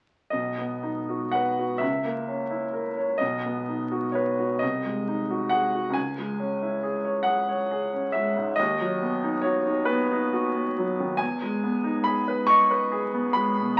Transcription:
grand piano
0.30 B1 D#5
0.58 B3
0.83 D#4
1.09 F#4
1.31 B4 F#5
1.59 F#4
1.78 C#2 E5
2.04 A#3
2.28 C#4
2.51 E4
2.73 A#4
2.97 C#5
3.18 B1 D#5
3.45 B3
3.68 D#4
3.91 F#4
4.12 B4 C#5
4.39 F#4
4.59 C2 D#5
4.85 G#3
5.08 D#4
5.30 F#4
5.49 G#4 F#5
5.75 F#4
5.90 C#2 G#5
6.18 G#3
6.40 C#4
6.62 E4
6.83 G#4
7.05 C#5
7.23 G#4 F#5
7.49 C#5
7.71 G#4
7.93 C#4
8.12 G#3 E5
8.37 G#2
8.56 D#2 D#5
8.80 F#3
9.02 B3
9.23 D#4
9.42 F#4 C#5
9.66 D#4
9.85 B3 B4
10.11 D#4
10.33 F#4
10.55 B3
10.78 F#3
11.00 D#3
11.17 E2 G#5
11.42 G#3
11.63 B3
11.84 D#4
12.04 G#4 B5
12.28 B4
12.47 D#5 C#6
12.71 B4
12.92 G#4
13.14 B3
13.33 G#3 B5
13.58 B2

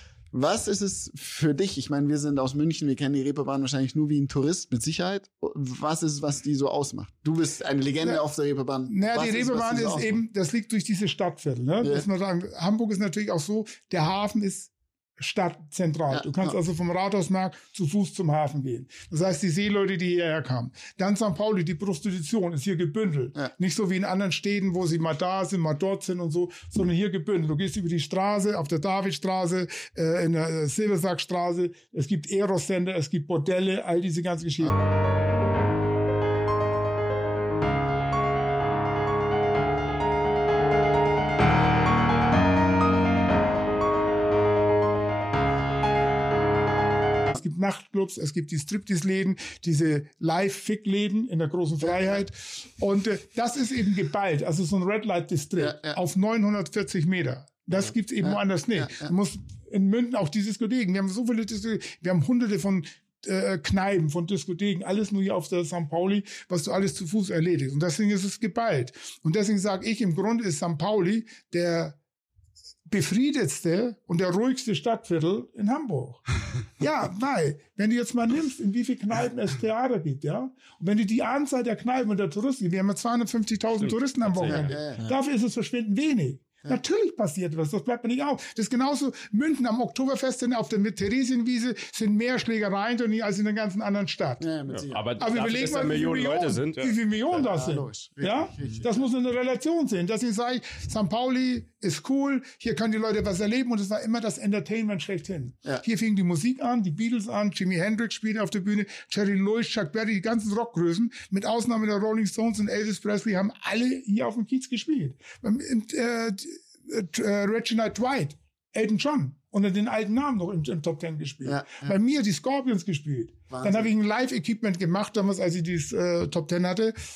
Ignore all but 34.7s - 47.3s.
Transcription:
grand piano
Already playing: G1 G2 G3 A#3 D#4 A#4 C#5 D#5 C#6
34.79 D#5
34.92 A#4
35.04 C#5
35.16 D#4
35.28 A#3
35.42 G3
35.54 G#1 G#2
35.68 D#3
35.82 G#3
35.95 D#4
36.08 C5
36.22 G#4
36.35 D#5
36.48 C6
36.60 D#5
36.73 C6
36.85 D#5
36.98 G#4
37.10 C5
37.24 D#4
37.35 G#3
37.50 D#3
37.62 C#2 F5
37.75 G#4
37.88 F5
38.00 G#4
38.12 G#3 C#6
38.24 F5
38.36 G#3 F#5
38.49 F5
38.60 G#2 G#4
38.72 G#2
38.85 F5
38.96 G#4
39.07 G#3 C#6
39.20 F5
39.31 G#3 F#5
39.43 F5
39.55 D2 F5
39.67 G#4
39.78 F5
39.88 G#4
40.00 G#3 A#5
40.12 F5
40.24 G#3 F#5
40.36 F5
40.48 D2 G#4
40.59 D3
40.71 G#3 F5
40.83 G#4
40.94 G#3 A#5
41.05 F5
41.17 G#3 F#5
41.29 F5
41.39 D#1 D#2 F#5
41.52 A#4
41.64 F#5
41.75 A#4
41.86 A#3 C#6
41.98 F#5
42.09 A#3 G#5
42.21 F#5
42.32 F#2 D#5
42.45 A#4
42.56 D#4 D#5
42.68 A#4
42.81 A#3 D#6
42.93 D#4 D#5
43.05 A#3 F5
43.17 D#5
43.28 G#1 G#2 D#5
43.43 G#4
43.55 D#4 D#5
43.67 G#4
43.81 G#3 C#6
43.94 D#4 D#5
44.07 G#3 F5
44.20 D#5
44.31 G#2 D#5
44.45 G#4
44.56 D#4 D#5
44.69 G#4
44.82 G#3 C6
44.95 D#4 D#5
45.09 G#3 F5
45.21 D#5
45.33 C#2 F5
45.46 G#4
45.58 F5
45.70 G#4
45.83 G#3 G#5
45.95 F5
46.07 G#3 F#5
46.19 F5
46.31 G#2 G#4
46.43 G#2
46.55 F5
46.67 G#4
46.78 G#3 G#5
46.90 F5
47.02 G#3 F#5
47.14 F5
47.26 D2 F5

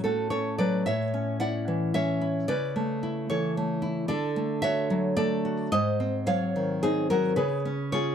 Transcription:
nylon-string guitar
Already playing: A2 C#4
0.04 A3 F#4 A4
0.30 C#4 A4 C#5
0.58 F#3 B4 D5
0.86 A2 C#5 E5
1.14 C#4
1.40 E4 D5 F#5
1.68 E3
1.94 C#4 C#5 E5
2.21 E4
2.48 C#3 B4 D5
2.76 A3
3.03 E4
3.30 E3 A4 C#5
3.57 A3
3.82 E4
4.08 D3 A4 D5
4.36 A3
4.62 F#4 C#5 E5
4.90 F#3
5.17 A3 A4 D5
5.45 F#4
5.72 G#2 C5 D#5
6.00 C4
6.26 F#3 C#5 F5
6.56 D#3
6.83 C4 D#4 G#4
7.10 F#3 F#4 A#4
7.36 C#3 G#4 B4
7.65 C#4
7.92 F4 G#4 C#5

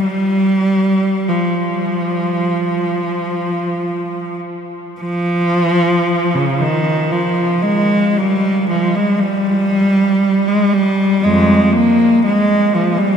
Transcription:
cello
0.05 G3
1.28 F3
5.01 F3
6.35 C#3
6.60 D#3
7.11 F3
7.62 G#3
8.18 G3
8.69 F3
8.95 G#3
9.20 G3
10.47 G#3
10.73 G3
11.23 F2 G#3
11.73 A#3
12.25 G#3
12.75 F3
12.98 G3

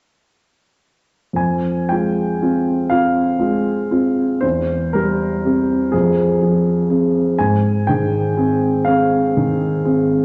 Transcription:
grand piano
1.33 F2 G#5
1.89 G#3 F4 G5
2.42 C4 F4
2.90 C4 F4 F5
3.39 G#3 F4
3.91 C4 F4
4.41 E2 C5
4.93 G3 G4 A#4
5.45 C4 G4
5.92 F2 G#4
6.42 F3 G#4
6.90 C4 G#4
7.39 G#2 G#5
7.87 D#3 G#4 G5
8.37 C4 G#4
8.85 C4 G#4 F5
9.37 D#3 G#4
9.85 C4 G#4

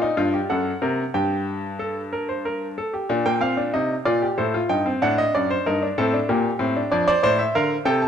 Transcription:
grand piano
Already playing: D5
0.02 D#4
0.17 G2 F4
0.34 G4
0.50 F#2 A4 F#5
0.82 C3 A#4
1.14 G2 G4 G5
1.79 A4
2.13 A#4
2.29 C5
2.45 A#4
2.78 A4
2.93 G4
3.09 A#2 D4
3.26 A#3 G5
3.41 C4 F5
3.57 D4
3.74 C3 D#4 D#5
4.05 A#2 F4 D5
4.22 G4
4.38 A2 A4 C5
4.54 F4
4.69 G2 D#4 G5
4.86 C4
5.02 A2 D4 F#5
5.18 D#5
5.35 F#2 D5
5.51 C5
5.66 G2 D#4 A#4
5.82 D4
5.98 A2 C4 A4
6.14 D4
6.29 A#2 A#3 G4
6.59 A2 C4
6.76 D4
6.92 F2 D4 D5
7.07 C5 D5
7.23 A2 C5 D5
7.39 E5
7.55 D3 A#4 F5
7.85 C3 A4 G5
8.02 A5

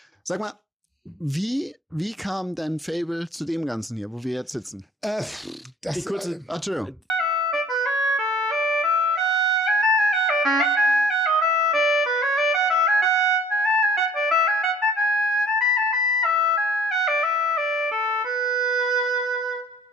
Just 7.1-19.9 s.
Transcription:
oboe
Already playing: F#5
7.20 E5
7.53 D5
7.69 B4
7.86 C#5
8.19 A4
8.51 D5
8.84 E5
9.17 F#5
9.67 G#5
9.82 A5
9.99 G#5
10.13 F#5
10.30 D5
10.45 C#4
10.62 F#5
10.77 G#5
11.10 F#5
11.26 D#5
11.41 E5
11.73 D5
12.06 B4
12.22 C#5
12.38 D5
12.54 F#5
12.70 E5
12.88 G#5
13.02 F#5
13.51 G#5
13.66 A5
13.83 G#5
13.97 F#5
14.15 D5
14.31 E5
14.48 G#5
14.63 F#5
14.82 A5
14.97 G#5
15.47 A5
15.61 B5
15.77 A5
15.93 B5
16.25 E5
16.57 G#5
16.91 F#5
17.08 D5
17.24 E5
17.57 D5
17.91 A4
18.25 B4

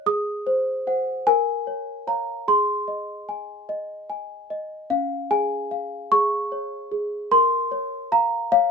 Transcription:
celesta
0.06 G#4 D#6
0.47 C5
0.87 C5 F#5
1.27 A#4 G#5
1.67 C#5
2.07 C#5 F5 A#5
2.48 G#4 C6
2.88 D#5
3.29 G#5
3.69 D#5
4.10 G#5
4.50 D#5
4.90 C#4 F5
5.31 G#4 G#5
5.71 F5
6.12 G#4 C#6
6.52 C#5
6.92 G#4
7.31 A#4 C6
7.71 C#5
8.12 F5 A#5
8.52 C#5 F5

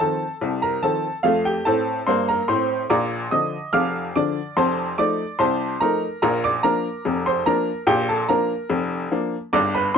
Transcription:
upright piano
0.00 D#3 F3 C4 A4 A5
0.41 C2 C3
0.62 A#4 A#5
0.83 D#3 F3 C4 A4 A5
1.23 F2 A3 F4 F5
1.45 G4 G5
1.65 A2 C4 A4 A5
2.07 G2 A#3 C5 C6
2.28 A#4 A#5
2.48 A2 C4 C5 C6
2.90 A#1 A#2 D5 A#5 D6
3.31 D3 F3 D4 D#5 D#6
3.73 F1 F2 F5 D6 F6
4.16 D3 F3 D4 D5 D6
4.57 F1 F2 C5 A5 C6
4.98 F3 A3 D#4 D5 D6
5.39 C2 C3 C5 A5 C6
5.80 F3 A3 D#4 A#4 A#5
6.22 A#1 A#2 A#4 A#5
6.44 D5 D6
6.63 F3 A#3 D4 A#4 A#5
7.05 F1 F2
7.26 C5 C6
7.46 F3 A#3 D4 A#4 A#5
7.87 A#1 A#2 G4 G5
8.09 A4 A5
8.29 F3 A#3 D4 A#4 A#5
8.70 F1 F2
9.11 F3 A#3 D4
9.53 G1 G2 D5 D6
9.75 B4 B5

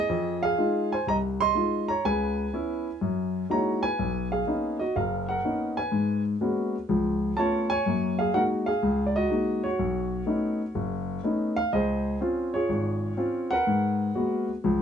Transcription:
grand piano
Already playing: G#4 D#5
0.09 F2
0.43 G#4 F5
0.58 G#3 D#4 F4
0.92 C5 G#5
1.07 C2 D#5 A#5
1.41 D#5 C6
1.55 G#3 D#4 F4
1.88 C#5 A#5
2.05 C#2 C#3 B4 G#5
2.54 B3 C#4 E4
3.01 F#2
3.50 G#3 A#3 D#4 E4 F#4 C#5 A#5
3.83 B4 G#5
3.99 B1
4.32 G#4 F5
4.47 A#3 B3 C#4 D#4
4.79 F#4 D#5
4.96 F#1 A#4 F5
5.29 A#4 F#5
5.44 A#3 B3 C#4 D#4
5.77 B4 G#5
5.92 G#2
6.41 G#3 A#3 B3 C#4 F#4
6.89 C#2 F3
7.37 A3 B3 C#4 F4 C#5 A5
7.70 C#5 G#5
7.86 F#2 A#3
8.19 G#4 F5
8.34 G#3 A#3 D#4 F#4 A#4 F#5
8.66 G#4 F5
8.83 C#2
9.06 D5
9.16 F#4 D#5
9.30 G#3 A#3 D#4 F#4
9.64 F#4 C#5
9.79 B1
10.26 A3 B3 C#4 D#4
10.75 F#1
11.24 A3 B3 C#4 D#4
11.56 F5
11.73 C#2 G#4 C5 D#5
12.21 C4 C#4 F4
12.54 F4 G#4 C#5
12.69 G#1
13.17 C4 C#4 F4
13.51 A#4 B4 F#5
13.67 G#2
14.15 G#3 A#3 B3 F#4
14.64 C#2 F3

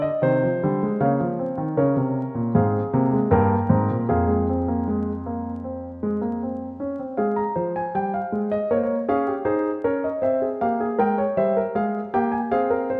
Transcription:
grand piano
0.02 D#5
0.22 C3 D#3 C5
0.43 F3
0.63 D3 G3
0.83 G#3
1.00 C#3 A#3 C#5 F5
1.20 F3
1.39 C4
1.58 D#3
1.77 C#3 C#4 A#4 C#5
1.96 C3
2.35 A#2
2.55 G#2 C4 G#4 F5
2.93 C3 A#3
3.13 G#3
3.31 G2 A#3 A#4 G5
3.69 G#2 C4
3.90 A#2
4.09 F2 A#3 G#4 F5
4.28 G#3
4.49 C4
4.68 A#3
4.88 G#3
5.26 A#3
5.64 C4
6.03 G#3
6.21 A#3
6.43 C4
6.80 C#4
6.99 C4
7.17 G#3 G#4 F5
7.36 A#5
7.56 F3 C5
7.76 G#5
7.95 G3 G5
8.14 F5
8.32 G#3
8.52 D#5
8.71 A#3 A#4 C#5
8.83 C#5
9.09 C#4 G#4 F5
9.27 G4
9.45 D#4 G#4 C5
9.84 C#4 A#4 C#5
10.04 D#5
10.22 C4 C5 E5
10.42 G#4
10.61 A#3 G4 F5
10.80 G#4
10.99 G#3 A#4 G5
11.18 C#5
11.37 G3 C5 E5
11.57 A#4
11.75 G#3 G#4 F5
12.14 A#3 G4 G5
12.32 G#5
12.51 C4 G#4 F5
12.70 A#4
12.90 C5

